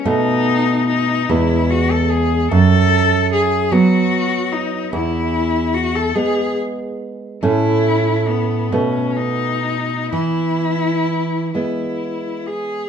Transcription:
X:1
M:6/8
L:1/16
Q:3/8=48
K:E
V:1 name="Cello"
D4 D2 E2 F A G2 | A4 G2 F4 D2 | E4 F A G2 z4 | E4 B,2 C2 D4 |
E6 E4 G2 |]
V:2 name="Nylon-string guitar" clef=bass
[B,,A,B,]6 [E,,G,B,]6 | F,,6 [F,B,]6 | E,,6 [G,B,]6 | [A,,A,C]6 [B,,A,B,]6 |
E,6 [G,B,]6 |]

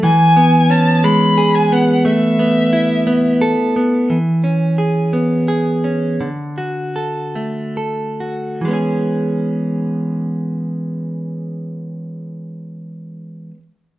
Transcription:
X:1
M:6/8
L:1/16
Q:3/8=55
K:Emix
V:1 name="Violin"
g4 a2 b3 g f2 | e8 z4 | z12 | z12 |
z12 | z12 |]
V:2 name="Clean electric guitar"
E,2 B,2 C2 G,2 G2 B,2 | A,2 B,2 E2 B,2 A2 B,2 | E,2 C2 G2 B,2 G2 C2 | D,2 F2 A2 A,2 A2 F2 |
[E,G,B,CG]12- | [E,G,B,CG]12 |]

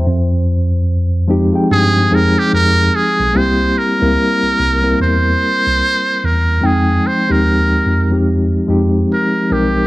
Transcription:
X:1
M:4/4
L:1/16
Q:"Swing 16ths" 1/4=73
K:Fm
V:1 name="Muted trumpet"
z8 A2 B G B2 A2 | c2 B6 c6 B2 | A2 c B4 z4 z B2 G2 |]
V:2 name="Reed electric piano"
c z4 z [F,A,CEG] [F,CEAg]2 z [F,A,CEA]4- [F,A,CEA] z | [G,B,C=EG]2 z [G,B,CEB]3 z [G,B,CEB]6- [G,B,CEB] z2 | [F,A,CEg]2 z [F,A,CEG]3 z [F,A,CEG]2 z [F,A,CEG]3 z [F,A,CEB]2 |]
V:3 name="Tine electric piano" clef=bass
F,,6- F,, z G,,2 F,, z F,,2 z =B,,, | C,,2 z D,, z C,, C,,2 =E,,2 z C,, z2 E,,2 | F,,2 z E,,3 F,,4 F,,2 z2 =B,,,2 |]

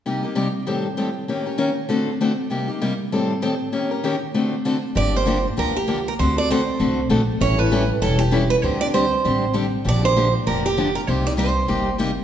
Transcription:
X:1
M:4/4
L:1/8
Q:"Swing" 1/4=196
K:Gm
V:1 name="Steel-string acoustic guitar"
z8 | z8 | z8 | z8 |
d c2 z B G2 B | c d c4 z2 | ^c =B2 z A G2 B | c d c4 z2 |
d c2 z B G2 B | c d c4 z2 |]
V:2 name="Steel-string acoustic guitar"
[C,G,B,EG] [B,EG] [C,G,B,EG] z [A,,E,G,CGA] z [A,,E,G,CGA] z | [E,B,_DGB] [DGB] [E,B,DGB] z [=D,A,C^FA] z [D,A,CFA] z | [C,G,B,EG] [B,EG] [C,G,B,EG] z [A,,E,G,CGA] z [A,,E,G,CGA] z | [E,B,_DGB] [DGB] [E,B,DGB] z [=D,A,C^FA] z [D,A,CFA] z |
[D,F,B,DG] [B,DG] [D,F,B,DG] z [D,F,B,DG] z [D,F,B,DG] z | [D,A,C^FA] [CFA] [D,A,CFA] z [D,A,CFA] z [D,A,CFA] z | [=E,G,^C=EA] [CEA] [E,G,CEA] z [E,G,CEA] z [E,G,CEA] z | [D,G,CDG] [CDG] [D,G,CDG] z [D,G,CDG] z [D,G,CDG] z |
[D,F,B,DG] [B,DG] [D,F,B,DG] z [D,F,B,DG] z [D,F,B,DG] z | [C,G,B,EG] [B,EG] [C,G,B,EG] z [C,G,B,EG] z [C,G,B,EG] z |]
V:3 name="Upright bass" clef=bass
z8 | z8 | z8 | z8 |
G,,,4 D,,4 | D,,4 C,,2 B,,,2 | A,,,4 =E,,,4 | D,,4 A,,,4 |
B,,,4 F,,,4 | C,,4 G,,,4 |]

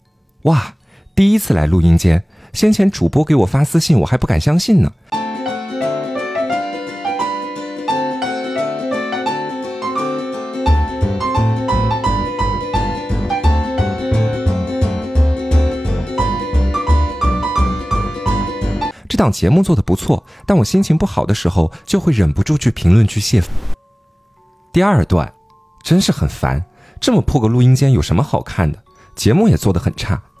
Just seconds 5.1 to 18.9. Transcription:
X:1
M:4/4
L:1/8
Q:"Swing" 1/4=174
K:Dmix
V:1 name="Upright piano"
a2 f2 e2 d e | =f3 g b3 z | a2 f2 e2 d f | a3 c' d'3 z |
a3 c' a2 b a | b2 b2 a2 z g | a2 f4 z2 | z8 |
b3 d' b2 d' b | d'2 d'2 b2 z a |]
V:2 name="Steel-string acoustic guitar"
[D,A,CFA] [CFA] [A,CFA] [CFA] [D,A,CFA] [CFA] [A,CFA] [CFA] | [G,D=FB] [DFB] [G,DFB] [DFB] [G,DFB] [DFB] [G,DFB] [DFB] | [D,A,CFA] [CFA] [A,CFA] [CFA] [D,A,CFA] [CFA] [A,CFA] [CFA] | [D,A,CFA] [CFA] [A,CFA] [CFA] [D,A,CFA] [CFA] [A,CFA] [CFA] |
[D,A,CFA] [CFA] [A,CFA] [CFA] [D,A,CFA] [CFA] [A,CFA] [CFA] | [G,D=FB] [DFB] [G,DFB] [DFB] [G,DFB] [DFB] [G,DFB] [DFB] | [D,A,CFA] [CFA] [A,CFA] [CFA] [D,A,CFA] [CFA] [A,CFA] [CFA] | [D,A,CFA] [CFA] [A,CFA] [CFA] [D,A,CFA] [CFA] [A,CFA] [CFA] |
[G,D=FB] [DFB] [G,DFB] [DFB] [G,DFB] [DFB] [G,DFB] [DFB] | [G,D=FB] [DFB] [G,DFB] [DFB] [G,DFB] [DFB] [G,DFB] [DFB] |]
V:3 name="Upright bass" clef=bass
z8 | z8 | z8 | z8 |
D,, z G,, z A,, z A,,, z | G,,, z G,,, z G,,, z G,,, z | D,, z G,, z A,, z F,, z | F,, z D,, z D,, z F,,, z |
G,,, z C,, z D,, z B,,, z | B,,, z G,,, z G,,, z G,,, z |]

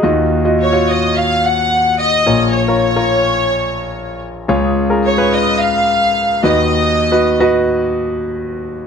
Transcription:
X:1
M:4/4
L:1/16
Q:1/4=108
K:Ebm
V:1 name="Violin section"
z4 d2 e2 f2 g4 e2- | e2 d12 z2 | z4 d2 e2 f6 e2- | e6 z8 z2 |]
V:2 name="Grand piano"
[FGe]2 z [FGe]2 [FGd]6 z4 z | [FBd]2 z [FBd]2 [FBd]6 z4 z | [FAd]2 z [FAB]2 [FAc]6 z3 [Gce]2- | [Gce]2 z [Gce]2 [Gce]6 z4 z |]
V:3 name="Grand piano" clef=bass
[E,,E,]16 | [B,,,B,,]16 | [D,,D,]12- [D,,D,]2 [E,,E,]2- | [E,,E,]12- [E,,E,]2 z2 |]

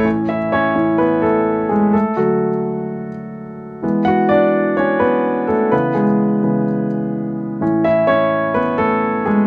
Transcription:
X:1
M:4/4
L:1/8
Q:1/4=127
K:C#phr
V:1 name="Grand piano"
z [Ee] [Cc]2 [B,B] [A,A]2 [G,G] | [A,A] F4 z3 | z [Ff] [Dd]2 [Cc] [B,B]2 [A,A] | [B,B] [G,G]4 z3 |
z [Ee] [Cc]2 [B,B] [A,A]2 [G,G] |]
V:2 name="Grand piano" clef=bass
[A,,E,C] z2 [A,,E,C] z4 | z [D,F,A,] z6 | [E,G,B,]8 | [C,E,] z2 [C,E,B,] z4 |
[A,,E,C]8 |]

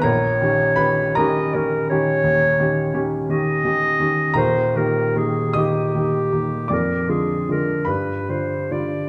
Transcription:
X:1
M:12/8
L:1/8
Q:3/8=53
K:D#phr
V:1 name="Clarinet"
c3 d A c3 z d3 | [K:Eb] c B A G3 B A B =B c d |]
V:2 name="Grand piano"
[Aa]2 [Bb] [Aa]8- [Aa] | [K:Eb] [Bb]3 [ee']3 [dd']3 [=B=b]3 |]
V:3 name="Grand piano"
A,,, [D,C=G] [D,CG] [D,CG] [D,CG] [D,CG] D,, [D,CG] [D,CG] [D,CG] [D,CG] [D,CG] | [K:Eb] [E,,,E,,] [E,B,G] [E,B,G] [E,B,G] [E,B,G] [E,B,G] F,, [D,A,F] [D,A,F] G,, [D,G,F] [D,G,F] |]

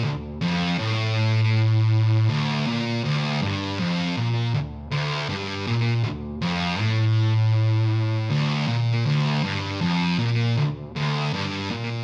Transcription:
X:1
M:4/4
L:1/8
Q:1/4=80
K:Dm
V:1 name="Distorted electric guitar" clef=bass
D,, F,, A,,4 D,, B,, | D,, G,, F,, B,, D,, D,, G,, B,, | D,, F,, A,,4 D,, B,, | D,, G,, F,, B,, D,, D,, G,, B,, |]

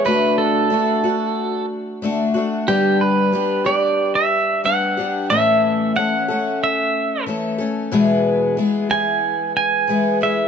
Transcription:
X:1
M:4/4
L:1/16
Q:1/4=92
K:A
V:1 name="Pedal steel guitar"
B2 A8 z6 | =G2 B4 d3 e3 f4 | e4 f4 e4 z4 | z6 g4 g4 e2 |]
V:2 name="Twelve-string acoustic guitar"
[D,A,DF]4 [D,A,DF]2 [A,DF]6 [D,A,DF]2 [A,DF]2 | [=G,,D,=G,B,D=G]4 [G,B,DG]2 [G,B,DG]6 [G,B,DG]2 [G,B,DG]2 | [A,,E,A,CA]4 [E,A,CA]2 [A,CA]6 [E,A,CA]2 [A,CA]2 | [E,,B,,E,G,B,G]4 [E,G,B,G]2 [E,G,B,G]6 [E,G,B,G]2 [E,G,B,G]2 |]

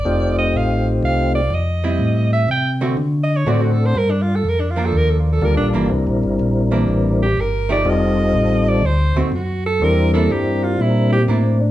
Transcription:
X:1
M:4/4
L:1/16
Q:"Swing" 1/4=123
K:Cdor
V:1 name="Alto saxophone"
d2 e2 f2 z2 f2 d2 e4- | e2 =e2 g2 z4 _e _d =d ^F A c | B D F A B D F A B A F A B D z2 | z8 z2 G2 B2 d2 |
e6 d2 c2 E2 ^F2 A2 | B2 A2 G2 F2 =E2 G2 z4 |]
V:2 name="Tonewheel organ"
[A,CEFG]8- [A,CEFG]2 z6 | z12 [A,CD^FA]4 | z12 [G,B,DFA]4 | [G,CD=EB]8- [G,CDEB]2 z6 |
[G,CEFA]8 z8 | [G,CD=EB]8- [G,CDEB]2 C4 D2 |]
V:3 name="Hollow-body jazz guitar"
z12 z2 [G,C=E]2- | [G,C=E]4 z2 [D,A,C_G]2 z4 [D,A,C^F]2 z2 | z6 [F,B,D]6 z2 [=E,B,D]2 | z6 [=E,B,D]6 z2 [F,A,_EG]2 |
z8 z2 [D,A,C^F]2 z4 | z2 [B,D=E]2 z8 [B,DE]2 z2 |]
V:4 name="Tonewheel organ" clef=bass
F,,,4 A,,,4 C,,4 F,,4 | A,,4 C,4 D,4 A,,4 | G,,4 F,,4 E,,4 (3D,,2 B,,,2 G,,,2 | (3C,,2 B,,,2 G,,,2 B,,,4 A,,,4 G,,,4 |
F,,,4 A,,,4 D,,2 D,,2 ^F,,4 | =E,,4 G,,4 B,,4 A,,4 |]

